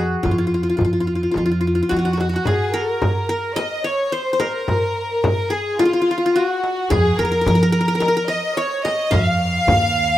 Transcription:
0.00 0.13 F2 medium
0.00 0.29 F#4 medium
0.00 1.07 G#4 medium
0.00 0.17 A#4 medium
0.23 0.69 F2 medium
0.23 0.31 F4 medium
0.23 frame drum medium
0.23 darbuka dum medium
0.31 0.38 F4 soft
0.38 0.46 F4 medium
0.47 0.54 F4 soft
0.54 0.63 F4 medium
0.54 darbuka ka soft
0.63 0.69 F4 medium
0.69 0.76 F4 soft
0.77 1.24 F2 medium
0.77 0.84 F4 soft
0.77 frame drum medium
0.81 0.92 F4 soft
0.81 darbuka dum medium
0.93 1.00 F4 soft
0.93 darbuka ka soft
1.00 1.07 F4 soft
1.07 1.15 F4 soft
1.15 1.23 F4 soft
1.23 1.31 F4 soft
1.31 1.37 F4 soft
1.31 frame drum medium
1.36 1.79 F2 medium
1.36 1.45 F4 soft
1.36 darbuka tek medium
1.46 1.51 F4 medium
1.51 1.60 F4 soft
1.51 darbuka ka soft
1.61 1.67 F4 medium
1.67 1.75 F4 soft
1.75 1.82 F4 medium
1.75 darbuka ka soft
1.83 1.90 F4 soft
1.89 2.35 F2 medium
1.89 1.96 F4 medium
1.89 1.98 F#4 medium
1.89 2.43 F#4 medium
1.89 2.48 F#4 medium
1.89 darbuka tek medium
1.96 2.11 F4 medium
1.96 2.05 F#4 medium
2.05 2.13 F#4 medium
2.05 darbuka ka medium
2.13 2.20 F#4 medium
2.17 2.29 F#4 medium
2.17 darbuka tek medium
2.17 frame drum medium
2.29 2.35 F#4 soft
2.34 3.66 F#4 medium
2.34 darbuka ka medium
2.45 2.75 G#4 medium
2.45 2.76 G#4 medium
2.45 3.68 G#4 medium
2.45 frame drum loud
2.45 darbuka dum medium
2.74 3.29 A#4 medium
2.74 3.58 A#4 medium
2.74 3.29 A#4 medium
3.02 frame drum medium
3.02 darbuka dum loud
3.29 4.39 A#4 medium
3.29 3.60 A#4 medium
3.56 4.51 D#5 loud
3.56 3.85 D#5 medium
3.56 3.88 D#5 medium
3.56 darbuka tek medium
3.56 frame drum medium
3.84 4.13 C#5 medium
3.84 4.18 C#5 medium
3.84 4.16 C#5 medium
3.84 darbuka ka soft
4.12 4.41 C5 medium
4.12 4.33 C5 medium
4.12 4.43 C5 medium
4.33 5.39 C5 medium
4.39 5.51 A#4 medium
4.39 5.55 A#4 medium
4.39 5.25 A#4 medium
4.39 darbuka tek medium
4.39 frame drum medium
4.68 frame drum medium
4.68 darbuka dum medium
5.11 darbuka ka soft
5.24 5.54 A#4 medium
5.24 frame drum loud
5.24 darbuka dum medium
5.50 6.71 G#4 medium
5.50 5.80 G#4 medium
5.50 5.84 G#4 medium
5.79 6.31 F4 medium
5.79 5.85 F4 medium
5.79 6.39 F4 medium
5.79 darbuka tek medium
5.79 frame drum medium
5.85 5.93 F4 medium
5.93 6.01 F4 medium
6.02 6.10 F4 medium
6.11 6.17 F4 medium
6.18 6.25 F4 medium
6.26 6.42 F4 medium
6.36 7.66 F#4 medium
6.36 6.91 F#4 medium
6.36 6.93 F#4 medium
6.64 darbuka tek medium
6.90 7.13 F2 medium
6.90 8.11 G#4 medium
6.90 7.19 G#4 medium
6.90 7.20 G#4 medium
6.90 frame drum loud
6.90 darbuka dum medium
7.19 7.40 F2 medium
7.19 7.73 A#4 loud
7.19 7.24 A#4 medium
7.19 7.73 A#4 medium
7.25 7.31 A#4 medium
7.32 7.41 A#4 medium
7.32 darbuka ka soft
7.41 7.47 A#4 medium
7.46 8.33 F3 medium
7.46 7.55 A#4 medium
7.46 frame drum medium
7.46 darbuka dum medium
7.55 7.62 A#4 medium
7.63 7.72 A#4 medium
7.72 7.80 A#4 medium
7.72 8.31 A#4 medium
7.72 8.26 A#4 medium
7.81 7.88 A#4 medium
7.88 7.95 A#4 medium
7.95 8.00 A#4 medium
8.00 8.08 A#4 medium
8.00 darbuka tek medium
8.00 frame drum medium
8.08 8.16 A#4 medium
8.17 9.30 A#4 medium
8.28 8.84 D#5 medium
8.28 8.59 D#5 medium
8.28 8.58 D#5 medium
8.28 darbuka ka soft
8.57 9.59 C#5 loud
8.57 8.85 C#5 medium
8.85 9.80 D#5 medium
8.85 9.15 D#5 medium
8.85 9.14 D#5 medium
8.85 darbuka tek medium
8.85 frame drum medium
9.11 9.56 F2 medium
9.11 10.17 F5 medium
9.11 10.17 F5 loud
9.11 frame drum loud
9.11 darbuka dum medium
9.41 darbuka ka soft
9.67 10.17 D#2 medium
9.67 darbuka dum loud
9.67 frame drum loud

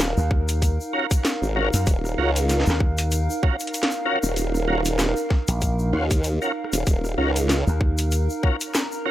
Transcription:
0.00 0.14 D#1 loud
0.00 9.11 D#4 medium
0.00 9.11 A#4 medium
0.00 8.21 F5 medium
0.00 snare loud
0.00 closed hi-hat medium
0.00 shaker medium
0.17 0.77 D#2 loud
0.17 shaker soft
0.31 kick loud
0.49 closed hi-hat medium
0.49 shaker medium
0.62 kick medium
0.62 closed hi-hat medium
0.62 shaker medium
0.81 shaker soft
0.93 1.06 C#4 medium
0.93 1.06 F4 medium
0.93 1.06 F#4 medium
0.93 1.06 A#4 loud
1.11 kick loud
1.11 closed hi-hat medium
1.11 shaker medium
1.25 snare loud
1.25 closed hi-hat medium
1.25 shaker medium
1.42 1.71 G#1 medium
1.42 shaker soft
1.56 1.69 C#4 medium
1.56 1.69 F4 medium
1.56 1.69 F#4 medium
1.56 1.69 A#4 loud
1.56 cross-stick medium
1.73 1.85 F#2 loud
1.73 closed hi-hat medium
1.73 shaker medium
1.86 2.16 D#1 loud
1.86 kick loud
1.86 closed hi-hat medium
1.86 shaker medium
2.05 cross-stick soft
2.05 shaker soft
2.18 2.64 C#2 loud
2.18 2.31 C#4 loud
2.18 2.31 F4 medium
2.18 2.31 F#4 medium
2.18 2.31 A#4 loud
2.36 closed hi-hat medium
2.36 shaker medium
2.49 snare medium
2.49 closed hi-hat medium
2.49 shaker medium
2.60 snare medium
2.66 3.27 D#2 loud
2.66 snare loud
2.66 shaker soft
2.80 kick loud
2.98 closed hi-hat medium
2.98 shaker medium
3.11 closed hi-hat medium
3.11 shaker medium
3.30 shaker soft
3.43 3.56 C#4 medium
3.43 3.56 F4 medium
3.43 3.56 F#4 medium
3.43 3.56 A#4 loud
3.43 kick loud
3.60 closed hi-hat soft
3.60 shaker medium
3.67 closed hi-hat soft
3.74 closed hi-hat medium
3.74 shaker medium
3.83 snare loud
3.83 closed hi-hat medium
3.91 shaker soft
4.05 4.19 C#4 loud
4.05 4.19 F4 medium
4.05 4.19 F#4 medium
4.05 4.19 A#4 loud
4.23 5.14 D#1 loud
4.23 shaker medium
4.36 closed hi-hat medium
4.36 shaker medium
4.54 cross-stick soft
4.54 shaker soft
4.68 4.81 C#4 loud
4.68 4.81 F4 medium
4.68 4.81 F#4 medium
4.68 4.81 A#4 loud
4.85 closed hi-hat medium
4.85 shaker medium
4.99 snare loud
4.99 closed hi-hat medium
4.99 shaker medium
5.17 shaker soft
5.30 kick loud
5.30 snare soft
5.48 5.91 A#1 loud
5.48 closed hi-hat medium
5.48 shaker medium
5.61 kick medium
5.61 closed hi-hat medium
5.61 shaker medium
5.79 shaker soft
5.93 6.39 D#2 loud
5.93 6.06 C#4 medium
5.93 6.06 F4 medium
5.93 6.06 F#4 medium
5.93 6.06 C5 medium
6.11 kick loud
6.11 closed hi-hat medium
6.11 shaker medium
6.24 closed hi-hat medium
6.24 shaker medium
6.42 6.52 C#4 medium
6.42 6.52 F4 medium
6.42 6.52 F#4 medium
6.42 6.52 A#4 loud
6.42 shaker soft
6.64 cross-stick soft
6.73 6.85 D#1 loud
6.73 closed hi-hat medium
6.73 shaker medium
6.87 7.16 D#1 loud
6.87 kick loud
6.87 closed hi-hat medium
6.87 shaker medium
7.05 cross-stick soft
7.05 shaker soft
7.18 7.64 C#2 loud
7.18 7.31 C#4 loud
7.18 7.31 F4 medium
7.18 7.31 F#4 medium
7.18 7.31 A#4 loud
7.36 closed hi-hat medium
7.36 shaker medium
7.49 snare loud
7.49 closed hi-hat medium
7.49 shaker medium
7.67 8.27 D#2 loud
7.67 shaker soft
7.81 kick loud
7.98 closed hi-hat medium
7.98 shaker medium
8.11 closed hi-hat soft
8.11 shaker medium
8.17 9.11 A#5 medium
8.30 shaker soft
8.43 8.56 C#4 medium
8.43 8.56 F4 medium
8.43 8.56 F#4 medium
8.43 8.56 A#4 loud
8.43 kick loud
8.61 closed hi-hat medium
8.61 shaker medium
8.74 snare loud
8.74 closed hi-hat soft
8.74 shaker medium
8.92 shaker soft
9.06 9.11 C#4 loud
9.06 9.11 F4 medium
9.06 9.11 F#4 medium
9.06 9.11 A#4 loud

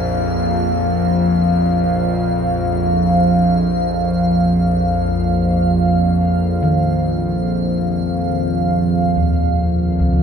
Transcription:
0.00 8.95 A#1 medium
0.00 8.94 F2 medium
0.00 2.79 D#4 medium
0.00 8.95 F5 medium
6.63 10.22 D#3 medium
8.96 10.22 A#1 medium
8.96 10.22 F2 medium
9.17 10.22 D#2 medium
10.00 10.22 C#2 medium

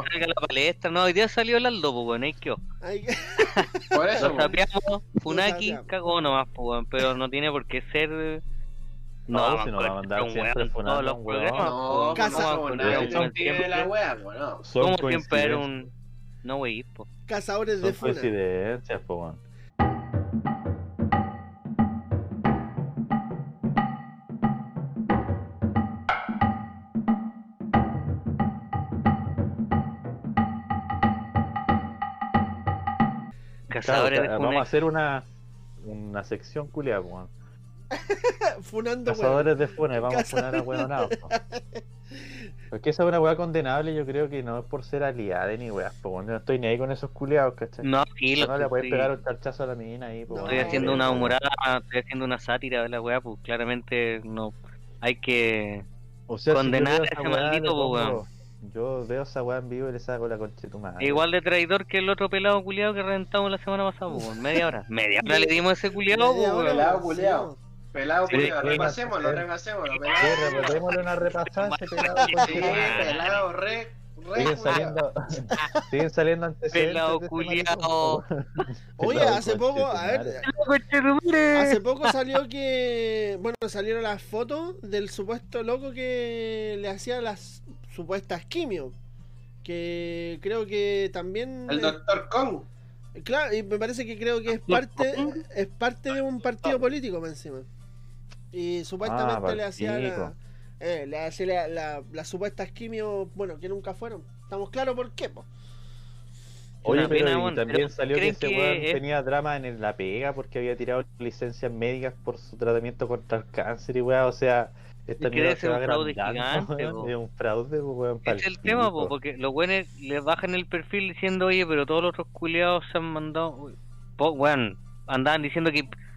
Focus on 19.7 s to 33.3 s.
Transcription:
19.79 taiko loud
19.79 taiko low-mid medium
19.79 taiko high medium
19.79 high woodblock medium
20.13 taiko low-mid loud
20.33 taiko high medium
20.46 taiko high medium
20.46 high woodblock soft
20.66 taiko low-mid medium
20.99 taiko low-mid medium
20.99 taiko high medium
21.12 taiko low-mid loud
21.12 taiko high medium
21.12 high woodblock medium
21.65 taiko high medium
21.79 taiko low-mid medium
21.79 taiko high medium
21.79 high woodblock soft
22.12 taiko low-mid loud
22.31 taiko high medium
22.44 taiko loud
22.44 taiko mid medium
22.44 taiko high medium
22.44 high woodblock soft
22.77 taiko mid loud
22.97 taiko high medium
23.10 taiko high medium
23.10 high woodblock soft
23.31 taiko mid medium
23.63 taiko mid loud
23.63 taiko high medium
23.76 taiko mid loud
23.76 taiko high medium
23.76 high woodblock medium
24.29 taiko high medium
24.43 taiko mid loud
24.43 taiko high medium
24.43 high woodblock soft
24.77 taiko mid medium
24.96 taiko high medium
25.09 taiko loud
25.09 taiko high medium
25.09 high woodblock soft
25.29 taiko low-mid loud
25.62 taiko low-mid loud
25.62 taiko high medium
25.75 taiko low-mid medium
25.75 taiko high medium
25.75 high woodblock soft
26.09 taiko rim medium
26.29 taiko high medium
26.41 taiko low-mid loud
26.41 taiko high medium
26.41 high woodblock medium
26.95 taiko high medium
27.08 taiko high medium
27.08 high woodblock soft
27.60 taiko high medium
27.74 taiko loud
27.74 taiko low-mid medium
27.74 taiko mid medium
27.74 taiko high medium
27.74 high woodblock soft
27.94 taiko low-mid medium
27.94 taiko mid medium
28.07 taiko low-mid medium
28.07 taiko mid medium
28.26 taiko low-mid medium
28.26 taiko mid medium
28.26 taiko high medium
28.39 taiko low-mid medium
28.39 taiko mid medium
28.39 taiko high medium
28.39 high woodblock soft
28.73 taiko low-mid medium
28.73 taiko mid medium
28.73 high woodblock soft
28.92 taiko low-mid medium
28.92 taiko mid medium
28.92 taiko high medium
29.05 taiko low-mid medium
29.05 taiko mid loud
29.05 taiko high medium
29.05 high woodblock medium
29.25 taiko low-mid medium
29.25 taiko mid medium
29.38 taiko low-mid loud
29.38 taiko mid medium
29.38 taiko high medium
29.58 taiko high medium
29.71 taiko low-mid loud
29.71 taiko mid loud
29.71 taiko high medium
29.71 high woodblock soft
30.05 taiko medium
30.24 taiko high medium
30.37 taiko low-mid medium
30.37 taiko high medium
30.37 high woodblock soft
30.57 taiko high soft
30.70 taiko low-mid medium
30.70 taiko high medium
30.70 high woodblock soft
30.90 taiko low-mid medium
30.90 taiko high soft
30.90 high woodblock soft
31.03 taiko low-mid medium
31.03 taiko high medium
31.03 high woodblock medium
31.36 taiko low-mid medium
31.36 taiko high medium
31.36 high woodblock soft
31.56 taiko high soft
31.56 high woodblock soft
31.68 taiko low-mid loud
31.68 taiko high medium
31.68 high woodblock medium
31.88 taiko high soft
32.02 high woodblock soft
32.21 taiko high soft
32.21 high woodblock soft
32.34 taiko low-mid loud
32.34 taiko high medium
32.34 high woodblock medium
32.54 taiko high soft
32.67 taiko low-mid medium
32.67 high woodblock soft
32.87 taiko high soft
32.87 high woodblock soft
33.00 taiko mid loud
33.00 taiko high medium
33.00 high woodblock medium
33.20 taiko high soft

